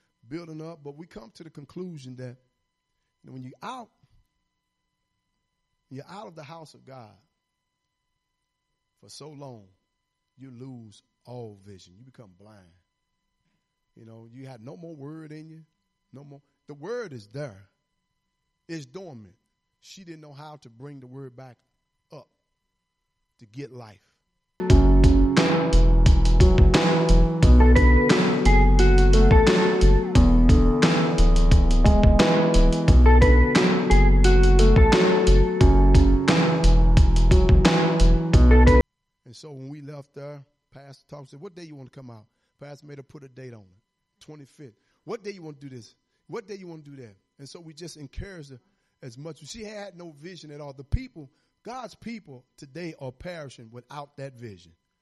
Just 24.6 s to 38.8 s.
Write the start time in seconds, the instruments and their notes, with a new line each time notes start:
Already playing: grand piano F#3 A3
24.69 sub bass F#1, grand piano F#2, kick, closed hi-hat
25.04 grand piano C#3, kick, closed hi-hat
25.37 grand piano E3, snare, clap, closed hi-hat
25.72 sub bass E1, closed hi-hat
26.06 kick, closed hi-hat
26.25 closed hi-hat
26.40 grand piano F#3, kick, closed hi-hat
26.58 sub bass F#1, kick
26.74 grand piano E3, snare, clap, closed hi-hat
27.09 sub bass E1, closed hi-hat
27.43 sub bass B1, grand piano B2, kick, closed hi-hat
27.60 clean electric guitar A4
27.75 grand piano D3, clean electric guitar B4, kick, closed hi-hat
28.10 grand piano F#3, snare, clap, closed hi-hat
28.45 sub bass F#1, clean electric guitar G#4, closed hi-hat
28.79 clean electric guitar F#4, closed hi-hat
28.98 closed hi-hat
29.13 grand piano A3, closed hi-hat
29.31 sub bass A1, clean electric guitar A4, kick
29.47 grand piano F#3, snare, clap, closed hi-hat
29.81 sub bass F#1, closed hi-hat
30.15 sub bass E1, grand piano E2, kick, closed hi-hat
30.49 grand piano D3, kick, closed hi-hat
30.83 grand piano E3, snare, clap, closed hi-hat
31.18 sub bass D1, closed hi-hat
31.36 closed hi-hat
31.51 kick, closed hi-hat
31.71 closed hi-hat
31.84 grand piano G#3, kick, closed hi-hat
32.03 sub bass E1, kick
32.19 grand piano E3, snare, clap, closed hi-hat
32.54 sub bass D1, closed hi-hat
32.72 closed hi-hat
32.88 sub bass B1, grand piano B2, kick, closed hi-hat
33.06 clean electric guitar A4
33.21 grand piano D3, clean electric guitar B4, kick, closed hi-hat
33.56 grand piano F#3, snare, clap, closed hi-hat
33.90 sub bass F#1, clean electric guitar G#4, closed hi-hat
34.24 clean electric guitar F#4, closed hi-hat
34.43 closed hi-hat
34.59 grand piano A3, closed hi-hat
34.76 sub bass A1, clean electric guitar A4, kick
34.93 grand piano F#3, snare, clap, closed hi-hat
35.27 sub bass F#1, closed hi-hat
35.60 sub bass F#1, grand piano F#2, kick, closed hi-hat
35.95 grand piano C#3, kick, closed hi-hat
36.28 grand piano E3, snare, clap, closed hi-hat
36.63 sub bass E1, closed hi-hat
36.97 kick, closed hi-hat
37.16 closed hi-hat
37.31 grand piano F#3, kick, closed hi-hat
37.49 sub bass F#1, kick
37.65 grand piano E3, snare, clap, closed hi-hat
37.99 sub bass E1, closed hi-hat
38.33 sub bass B1, grand piano B2, kick, closed hi-hat
38.51 clean electric guitar A4
38.67 grand piano D3, clean electric guitar B4, kick, closed hi-hat